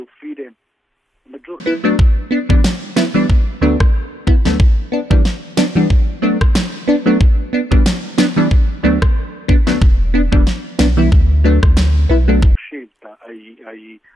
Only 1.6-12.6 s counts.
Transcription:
1.66 synth stab B3 E4
1.84 synth stab F#3 A3 B3 D4
1.99 kick
2.31 synth stab B3 D4
2.49 synth stab E3 G3 B3 D4, kick
2.64 snare
2.96 synth stab B3 E4, snare
3.14 synth stab E3 G3 B3 D4
3.30 kick
3.61 synth stab D2 F#3 A3 B3 D4
3.80 kick, cross-stick
4.27 synth stab B3 E4, kick
4.45 synth stab D2 F#3 A3 B3 D4, snare
4.60 kick
4.92 synth stab B3 D4
5.10 synth stab E3 G3 B3 D4, kick
5.25 snare
5.57 synth stab B3 D4, snare
5.75 synth stab E3 G3 B3 D4
5.90 kick
6.22 synth stab F#3 A3 B3 D4
6.41 kick, cross-stick
6.55 snare
6.88 synth stab B3 D4
7.06 synth stab F#3 A3 B3 D4
7.21 kick
7.53 synth stab B3 D4
7.71 synth stab E3 G3 B3 D4, kick
7.86 snare
8.18 synth stab B3 D4, snare
8.36 synth stab E3 G3 B3 D4
8.51 kick
8.83 synth stab D2 F#3 A3 B3 D4
9.02 kick, cross-stick
9.48 synth stab B3 D4, kick
9.67 synth stab D2 F#3 A3 B3 D4, snare
9.82 sub bass E1, kick
10.14 synth stab B3 D4
10.32 sub bass E1, synth stab E3 G3 B3 D4, kick
10.47 snare
10.79 sub bass B1, synth stab B3 D4, snare
10.97 synth stab E3 G3 B3 E4
11.12 sub bass D2, kick
11.44 synth stab F#3 A3 B3 D4
11.63 sub bass D2, kick, cross-stick
11.77 snare
12.09 sub bass B1, synth stab B3 E4
12.28 synth stab F#3 A3 B3 D4
12.42 sub bass E1, kick

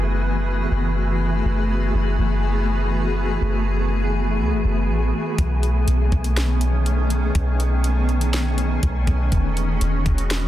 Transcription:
Already playing: 808-style bass F#1, ambient pad E3 A3 B3 F#4 G#4, synth texture A3 E4 B4 G#5
0.72 808-style bass F#1
1.45 808-style bass F#1
1.94 808-style bass F#1
2.19 808-style bass F#1
3.42 808-style bass F#1
4.40 808-style bass C#2
4.52 808-style bass F#1
4.65 808-style bass F#1
4.89 808-style bass A1
5.38 808-style bass B1, ambient pad D#3 C#4, synth texture D#4 C#5, kick, closed hi-hat
5.63 closed hi-hat
5.87 808-style bass B1, closed hi-hat
6.12 808-style bass B1, kick, closed hi-hat
6.24 closed hi-hat
6.37 snare, closed hi-hat
6.61 closed hi-hat
6.86 closed hi-hat
7.10 closed hi-hat
7.35 808-style bass B1, ambient pad C#4, kick, closed hi-hat
7.60 closed hi-hat
7.84 closed hi-hat
8.09 closed hi-hat
8.21 closed hi-hat
8.34 snare, closed hi-hat
8.58 closed hi-hat
8.83 808-style bass B1, kick, closed hi-hat
9.07 808-style bass B1, kick, closed hi-hat
9.32 808-style bass E1, ambient pad E3 G#3 B3 F#4, synth texture F#4 D#5 G#5, kick, closed hi-hat
9.57 closed hi-hat
9.81 808-style bass E1, closed hi-hat
10.06 808-style bass E1, kick, closed hi-hat
10.18 closed hi-hat
10.30 snare, closed hi-hat

